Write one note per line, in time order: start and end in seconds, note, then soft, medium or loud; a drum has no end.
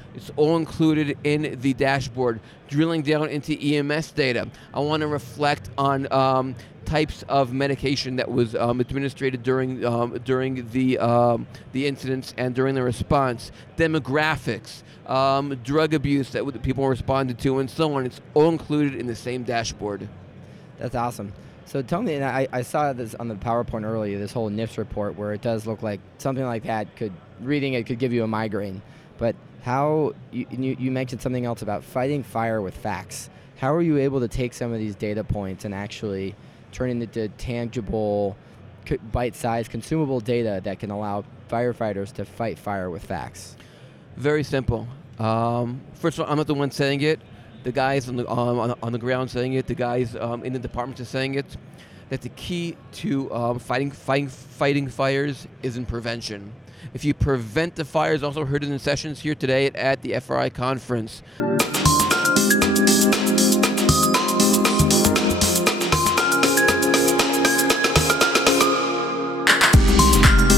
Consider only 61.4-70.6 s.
61.40 61.56 A#3 medium
61.40 61.60 D4 medium
61.40 61.56 F4 medium
61.40 61.56 G4 medium
61.40 63.05 G4 medium
61.40 61.56 D5 medium
61.40 61.60 A5 medium
61.60 61.70 F1 loud
61.60 69.70 F4 medium
61.60 67.15 F4 medium
61.60 65.63 C5 medium
61.60 65.63 D#5 medium
61.60 kick loud
61.60 snare soft
61.60 closed hi-hat medium
61.60 shaker medium
61.74 62.01 C2 medium
61.74 snare medium
61.74 shaker soft
61.85 62.06 C6 medium
61.85 closed hi-hat medium
61.85 open hi-hat loud
61.85 low conga medium
62.00 62.57 F1 loud
62.00 kick medium
62.00 snare soft
62.00 closed hi-hat medium
62.00 high conga medium
62.00 shaker medium
62.11 62.20 F6 medium
62.11 kick loud
62.11 snare soft
62.11 snare loud
62.11 closed hi-hat medium
62.11 shaker medium
62.25 62.32 F6 medium
62.25 closed hi-hat soft
62.25 shaker soft
62.36 62.59 G#3 medium
62.36 62.59 C4 medium
62.36 62.59 D#4 medium
62.36 62.59 G4 medium
62.36 closed hi-hat medium
62.36 open hi-hat loud
62.50 62.87 G#6 medium
62.50 closed hi-hat medium
62.50 shaker medium
62.62 63.03 F1 medium
62.62 62.85 G#3 medium
62.62 62.85 C4 medium
62.62 62.85 D#4 medium
62.62 62.85 G4 medium
62.62 kick loud
62.62 snare medium
62.62 closed hi-hat medium
62.62 high conga medium
62.62 shaker medium
62.76 closed hi-hat soft
62.76 shaker soft
62.87 64.37 G#3 medium
62.87 64.37 C4 medium
62.87 64.37 D#4 medium
62.87 64.37 G4 medium
62.87 closed hi-hat medium
62.87 open hi-hat loud
63.01 63.09 A#1 medium
63.01 closed hi-hat medium
63.01 shaker medium
63.13 kick loud
63.13 snare medium
63.13 snare loud
63.13 closed hi-hat medium
63.13 shaker medium
63.27 shaker soft
63.38 closed hi-hat medium
63.38 open hi-hat loud
63.52 closed hi-hat medium
63.52 shaker medium
63.63 63.74 F1 medium
63.63 kick loud
63.63 snare medium
63.63 closed hi-hat medium
63.63 shaker medium
63.78 64.04 C2 medium
63.78 snare soft
63.78 shaker soft
63.89 63.98 D#6 medium
63.89 closed hi-hat medium
63.89 open hi-hat loud
63.89 low conga medium
64.03 64.60 F1 loud
64.03 64.10 D#6 medium
64.03 closed hi-hat medium
64.03 shaker medium
64.14 64.65 C6 medium
64.14 kick loud
64.14 snare loud
64.14 snare medium
64.14 closed hi-hat medium
64.14 shaker medium
64.28 closed hi-hat soft
64.28 shaker soft
64.40 65.01 G#3 medium
64.40 65.01 C4 medium
64.40 65.01 D#4 medium
64.40 65.02 G4 medium
64.40 closed hi-hat medium
64.40 open hi-hat loud
64.54 closed hi-hat medium
64.54 shaker medium
64.65 kick loud
64.65 snare medium
64.65 closed hi-hat medium
64.65 open hi-hat medium
64.65 shaker medium
64.79 closed hi-hat soft
64.79 low conga medium
64.79 shaker soft
64.91 65.49 F2 medium
64.91 closed hi-hat medium
64.91 open hi-hat loud
65.05 65.29 G#3 loud
65.05 65.29 C4 medium
65.05 65.29 D#4 medium
65.05 65.29 A#4 loud
65.05 kick medium
65.05 closed hi-hat medium
65.05 high conga loud
65.05 shaker medium
65.16 kick loud
65.16 snare medium
65.16 snare loud
65.16 closed hi-hat medium
65.16 shaker medium
65.30 high conga medium
65.30 shaker soft
65.41 snare soft
65.41 closed hi-hat medium
65.41 open hi-hat loud
65.41 high conga medium
65.56 closed hi-hat medium
65.56 shaker medium
65.67 65.77 A#1 loud
65.67 69.70 C#4 medium
65.67 69.70 A#4 medium
65.67 68.72 A#4 medium
65.67 69.70 G#5 medium
65.67 kick loud
65.67 snare medium
65.67 closed hi-hat medium
65.67 shaker medium
65.81 66.08 F1 medium
65.81 snare medium
65.81 shaker soft
65.92 66.13 C6 medium
65.92 snare medium
65.92 closed hi-hat medium
65.92 open hi-hat loud
65.92 low conga medium
66.05 66.63 A#1 loud
66.05 kick medium
66.05 snare soft
66.05 closed hi-hat medium
66.05 high conga medium
66.05 shaker medium
66.10 68.72 F5 medium
66.18 66.27 F6 medium
66.18 kick loud
66.18 snare medium
66.18 snare loud
66.18 closed hi-hat medium
66.18 shaker medium
66.26 68.72 C6 medium
66.32 66.39 F6 medium
66.32 closed hi-hat soft
66.32 shaker soft
66.43 66.66 C#4 medium
66.43 66.66 F4 medium
66.43 66.66 G#4 medium
66.43 66.66 C5 medium
66.43 snare medium
66.43 closed hi-hat medium
66.43 open hi-hat loud
66.57 66.77 G#6 medium
66.57 closed hi-hat medium
66.57 shaker medium
66.68 67.10 A#1 loud
66.68 66.91 C#4 medium
66.68 66.91 F4 medium
66.68 66.91 G#4 medium
66.68 66.91 C5 medium
66.68 kick loud
66.68 snare medium
66.68 closed hi-hat medium
66.68 high conga medium
66.68 shaker medium
66.82 closed hi-hat soft
66.82 shaker soft
66.94 68.44 C#4 medium
66.94 68.44 F4 medium
66.94 68.44 G#4 medium
66.94 68.44 C5 medium
66.94 snare medium
66.94 open hi-hat loud
67.08 67.16 D#2 medium
67.08 closed hi-hat medium
67.08 shaker medium
67.19 kick loud
67.19 snare medium
67.19 snare loud
67.19 closed hi-hat medium
67.19 shaker medium
67.34 shaker soft
67.45 67.66 G#6 medium
67.45 snare medium
67.45 closed hi-hat medium
67.45 open hi-hat loud
67.59 closed hi-hat medium
67.59 shaker medium
67.70 67.80 A#1 loud
67.70 kick loud
67.70 snare loud
67.70 closed hi-hat medium
67.70 shaker medium
67.84 68.11 F1 medium
67.84 snare medium
67.84 shaker soft
67.96 snare loud
67.96 closed hi-hat medium
67.96 open hi-hat loud
67.96 low conga medium
68.10 68.67 A#1 loud
68.10 68.17 F6 medium
68.10 snare medium
68.10 shaker medium
68.21 68.30 F6 medium
68.21 kick loud
68.21 snare loud
68.21 closed hi-hat medium
68.21 shaker medium
68.35 snare medium
68.35 closed hi-hat soft
68.35 shaker soft
68.46 68.72 C#4 medium
68.46 68.72 F4 medium
68.46 68.72 G#4 medium
68.46 68.72 C5 medium
68.46 snare loud
68.46 closed hi-hat medium
68.46 open hi-hat loud
68.61 68.72 D#6 medium
68.61 snare medium
68.61 closed hi-hat medium
68.61 shaker medium
69.48 clap medium
69.62 clap loud
69.74 69.84 F1 loud
69.74 70.45 G#3 loud
69.74 70.45 C4 medium
69.74 70.46 D#4 loud
69.74 70.46 G4 loud
69.74 kick loud
69.74 closed hi-hat medium
69.74 crash loud
69.74 shaker medium
69.88 70.15 C2 medium
69.88 snare medium
69.88 shaker soft
69.99 70.20 C6 medium
69.99 closed hi-hat medium
69.99 open hi-hat loud
69.99 low conga medium
70.13 70.57 F1 loud
70.13 snare medium
70.13 closed hi-hat medium
70.13 high conga medium
70.13 shaker medium
70.24 70.34 F6 medium
70.24 kick loud
70.24 snare loud
70.24 clap loud
70.24 closed hi-hat medium
70.24 shaker medium
70.39 70.46 F6 medium
70.39 closed hi-hat soft
70.39 shaker soft
70.50 70.57 G#3 medium
70.50 70.57 C4 medium
70.50 70.57 D#4 medium
70.50 70.57 G4 medium
70.50 closed hi-hat medium
70.50 open hi-hat loud